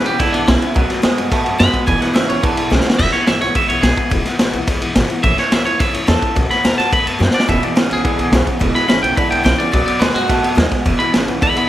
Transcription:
Already playing: E2 C#3
0.05 B1 E3 G#3 B3 E4 G4, ride
0.19 C#2 E2 D3 E3 G#3 B3 E4, kick, snare, ride
0.32 B1 E3 G#3 B3 D4 E4, ride
0.47 B1 E2 B2 C#3 E3 G#3 B3 E4, snare, ride
0.61 E3 G#3 B3 E4, ride
0.74 B1 B2 D#3 F#3 A3 B3 F#4, kick, ride
0.88 A3 B3 F#4, snare, ride
1.02 D#2 B2 D#3 G#3 A3 B3 F#4, snare, ride
1.16 F#2 A3 B3 F#4, ride
1.30 A2 B2 D#3 A3 B3 F#4, kick, snare, ride
1.44 F#2 A3 B3 F#4, ride
1.58 F#2 B2 D#3 G#3 A3 B3 F#4 B5, snare, ride
1.72 A3 B3 F#4, kick, ride
1.86 E1 E2 B2 E3 G#3 B3 E4 G#5, kick, ride
2.00 E3 G#3 B3 E4 F#5, muted upright bass stroke, snare, ride
2.13 G#1 E2 B2 C#3 E3 G#3 B3 E4 E5, snare, ride
2.28 B1 E3 G#3 B3 E4 C#5, ride
2.42 C#2 E2 D3 E3 G#3 B3 E4 B4, kick, ride
2.56 B1 E3 G#3 B3 E4 G#4, ride
2.70 B1 E2 B2 C#3 E3 G#3 B3 E4 F#4, snare
2.81 E4, snare
2.85 E3 G#3 B3
2.90 snare
2.98 E1 E2 B2 E3 G#3 B3 E4 E5, kick, crash
3.12 E3 G#3 B3 E4 C#5, muted upright bass stroke, snare, ride
3.27 G#1 E2 B2 E3 G#3 B3 E4 E5, snare, ride
3.40 B1 E3 G#3 B3 E4 C#5, snare, ride
3.54 E3 G#3 B3 E4 E5, kick, ride
3.68 B1 E3 G#3 B3 E4 C#5, ride
3.82 B1 E2 B2 E3 G#3 B3 E4 G#4, snare, ride
3.96 E3 G#3 B3 E4, kick, ride
4.10 E1 E2 B2 E3 G#3 B3 E4, kick, ride
4.25 E3 G#3 B3 E4, muted upright bass stroke, snare, ride
4.39 G#1 E2 B2 E3 G#3 B3 E4, snare, ride
4.53 B1 E3 G#3 B3 E4, ride
4.67 C#2 E3 G#3 B3 E4, kick, snare, ride
4.81 B1 E3 G#3 B3 E4, ride
4.95 G#1 E2 B2 E3 G#3 B3 E4, snare, ride
5.09 E3 G#3 B3 E4, muted upright bass stroke, ride
5.23 A1 A2 E3 A3 C#4 E4 E5, kick, ride
5.37 A3 C#4 E4 C#5, muted upright bass stroke, snare, ride
5.51 C#2 A2 E3 A3 C#4 E4 E5, snare, ride
5.65 E2 A3 C#4 E4 C#5, ride
5.79 F#2 E3 A3 C#4 E4 E5, kick, snare, ride
5.93 E2 A3 C#4 E4 C#5, ride
6.07 E2 A2 E3 A3 C#4 E4 A4, snare, ride
6.21 A3 C#4 E4, kick, ride
6.36 B1 B2 D#3 A3 B3 F#4, kick, ride
6.48 A3 B3 F#4 B5, muted upright bass stroke, snare, ride
6.64 D#2 B2 D#3 A3 B3 F#4 A#5, snare, ride
6.77 F#2 A3 B3 F#4 A5, snare, ride
6.91 A2 D#3 A3 B3 F#4 B5, kick, ride
7.05 F#2 A3 B3 F#4 A5, ride
7.19 F#2 B2 D#3 A3 B3 F#4 G5, snare
7.31 B3 F#4 D5, snare
7.35 A3, muted upright bass stroke
7.40 snare
7.47 E1 E2 B2 E3 G#3 B3 E4 E5, kick, ride
7.62 E3 G#3 B3 E4 D5, muted upright bass stroke, ride
7.75 G#1 E2 B2 C#3 E3 G#3 B3 E4 B4, snare, ride
7.90 B1 E3 G#3 B3 E4 G#4, snare, ride
8.04 C#2 E2 D3 E3 G#3 B3 E4, kick, ride
8.19 B1 E3 G#3 B3 E4, ride
8.32 B1 E2 B2 C#3 E3 G#3 B3 E4, snare, ride
8.47 E3 G#3 B3 E4, kick, ride
8.59 E1 E2 B2 E3 G#3 B3 E4, kick, ride
8.74 E3 G#3 B3 E4 B5, muted upright bass stroke, snare, ride
8.88 G#1 E2 B2 C#3 E3 G#3 B3 E4 B5, snare, ride
9.01 B1 E3 G#3 B3 E4 G5, ride
9.15 E2 D3 E3 G#3 B3 E4 B5, kick, ride
9.29 B1 E3 G#3 B3 E4 G5, ride
9.43 B1 E2 B2 C#3 E3 G#3 B3 E4 G5, snare, ride
9.58 E3 G#3 B3 E4 D5, ride
9.71 B1 B2 D#3 F#3 A3 B3 F#4 D5, kick, ride
9.84 A3 B3 F#4 D5, ride
9.99 D#2 B2 D#3 G#3 A3 B3 F#4 B4, snare, ride
10.14 F#2 A3 B3 F#4, snare, ride
10.28 A2 B2 D#3 A3 B3 F#4, kick, snare, ride
10.42 F#2 A3 B3 F#4, ride
10.55 D#2 B2 D#3 G#3 A3 B3 F#4, snare, ride
10.70 A3 B3 F#4, kick, snare, ride
10.85 E1 E2 B2 E3 G#3 B3 E4, kick, ride
10.99 E3 G#3 B3 E4 B5, muted upright bass stroke, ride
11.13 G#1 E2 B2 C#3 E3 G#3 B3 E4, snare, ride
11.27 B1 E3 G#3 B3 E4, ride
11.41 C#2 E2 D3 E3 G#3 B3 E4 B5, kick, ride
11.55 E3 G#3 B3 E4 B5, ride

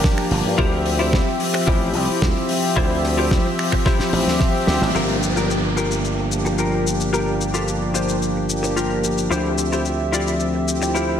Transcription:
0.04 F3 A#3 D4 G4, kick, snare
0.18 finger snap
0.31 G1, open hi-hat
0.45 G2
0.58 D2 F3 C4 E4 F4 G4 C5 E5, kick
0.86 open hi-hat
0.99 E4 F4 G4 C5
1.13 kick, snare
1.40 open hi-hat
1.54 finger snap, muted clean electric guitar stroke
1.67 A1 E4 F4 G4 C5, kick
1.94 C2 F3 C4 E4 G4, open hi-hat
2.09 muted slap bass stroke
2.22 D2 F3 C4 G4 E5, kick, snare
2.49 open hi-hat
2.76 D2 F3 C4 E4 F4 G4 C5 E5, kick
3.03 snare, open hi-hat
3.18 E4 F4 G4 C5
3.31 kick, snare
3.59 finger snap, open hi-hat
3.72 finger snap, muted clean electric guitar stroke, kick
3.86 E4 F4 G4 C5, kick, snare
4.00 muted slap bass stroke, snare, open hi-hat
4.12 A1 F3 C4 G4 E5, open hi-hat
4.27 D2, snare
4.40 kick, snare
4.67 D2, snare, open hi-hat
4.82 A1, snare
4.94 G1 F3 A#3 D4 F4 G4 A#4, downlifter, shaker
5.23 shaker
5.36 F4 G4 A#4, shaker
5.50 shaker
5.64 muted clean electric guitar stroke
5.77 F4 G4 A#4, shaker
5.91 shaker
6.05 shaker
6.18 muted clean electric guitar stroke
6.31 F3 A#3 D4 G4, shaker
6.45 muted clean electric guitar stroke, shaker
6.58 F3 A#3 D4 F4 G4 A#4, shaker
6.87 shaker
7.01 shaker
7.12 F3 A#3 D4 F4 G4 A#4, shaker
7.41 shaker
7.54 F4 G4 A4, shaker
7.68 shaker
7.81 muted clean electric guitar stroke
7.94 F4 G4 C5, shaker
8.09 shaker
8.22 shaker
8.36 muted clean electric guitar stroke
8.49 F3 A#3 D4 G4, shaker
8.63 muted clean electric guitar stroke, shaker
8.76 F3 A#3 D4 F4 G4 A#4, shaker
9.04 shaker
9.18 shaker
9.30 D2 F3 C4 E4 F4 G4 C5 E5, shaker
9.58 shaker
9.72 E4 F4 G4 C5, shaker
9.85 shaker
10.00 muted clean electric guitar stroke
10.12 E4 F4 G4 D5, shaker
10.28 shaker
10.40 shaker
10.54 muted clean electric guitar stroke
10.67 F3 C4 E4 G4, shaker
10.82 muted clean electric guitar stroke, shaker
10.94 F3 C4 E4 F4 G4 C5 E5, shaker

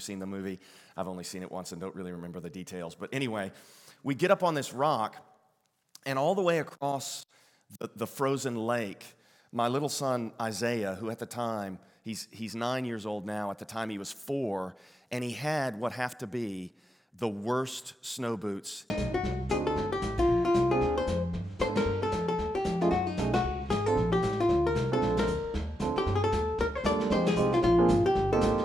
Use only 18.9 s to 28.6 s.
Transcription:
Already playing: D#4
18.97 B1, snare, hi-hat pedal
19.06 A1
19.14 G1 F#4
19.23 C2, brush sweep, snare
19.49 D2 C4 D4 D#4 F#4 G#4, snare, hi-hat pedal
19.67 A4
19.75 G1, brush sweep, snare
19.92 G4
20.02 A1, snare, hi-hat pedal
20.17 F4, kick, ride
20.28 A#1, brush sweep
20.45 F4
20.54 C2, snare, hi-hat pedal
20.71 C4 D4 F4 G#4
20.81 D2, brush sweep, snare
20.98 C5
21.07 F2, snare, hi-hat pedal
21.33 G2, brush sweep, snare
21.59 G#2 B3 D4 F4 A4 C5, snare, hi-hat pedal
21.75 A#4, snare, ride
21.85 G2, brush sweep
22.03 A4
22.12 F2, snare, hi-hat pedal
22.28 A4
22.38 D#2, brush sweep, snare
22.54 G4, muted upright bass stroke
22.64 F2, snare, hi-hat pedal
22.81 A3 C#4 D#4 F4 G#4, snare
22.91 F#2 F#4, brush sweep, snare
23.07 D#4
23.17 B1 A3 C#4 D#4 G#4, snare, hi-hat pedal
23.33 F#4, snare, ride
23.44 C#2, brush sweep
23.69 G#1 G#4, snare, hi-hat pedal
23.86 C4 D4 F4 A4
23.95 A#1, brush sweep, snare
24.13 G4
24.22 A1, snare, hi-hat pedal
24.31 snare
24.40 F4, snare
24.49 D2, brush sweep, snare
24.67 A#4
24.75 C2, snare, hi-hat pedal
24.92 C4 D4 F4 A4
25.01 A#1, brush sweep, snare
25.17 A#4, snare, ride
25.27 D2, hi-hat pedal
25.44 muted upright bass stroke
25.54 D#2, brush sweep, snare
25.79 D2 C4 D4 F4 A4, snare, hi-hat pedal
25.96 G4, muted upright bass stroke, snare
26.06 G2, brush sweep, snare
26.15 G#4
26.24 A4
26.32 D#2, snare, hi-hat pedal
26.58 D2 A#4, brush sweep, snare
26.75 C5
26.84 D#2 G3 A#3 D4 F4 A4 D5, snare, hi-hat pedal
27.00 snare
27.10 F2 G#3 C4 D#4 F4 G4 C5, brush sweep, snare
27.26 G#4, snare, ride
27.36 C2 G#3 C4 D#4 F4 G4, hi-hat pedal
27.52 F4, snare
27.62 A#1 F4, brush sweep, snare
27.78 A#3 C4 D4 F4 G#4
27.88 G#1, snare, hi-hat pedal
28.05 G4, muted upright bass stroke
28.15 G1, brush sweep, snare
28.32 A#3 C4 D#4 F4 G4 A4
28.41 A1, snare, hi-hat pedal
28.58 muted upright bass stroke, snare

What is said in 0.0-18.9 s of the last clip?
seen the movie. I've only seen it once and don't really remember the details. But anyway, we get up on this rock, And all the way across the, the frozen lake, my little son Isaiah, who at the time, he's, he's nine years old now, at the time he was four, and he had what have to be the worst snow boots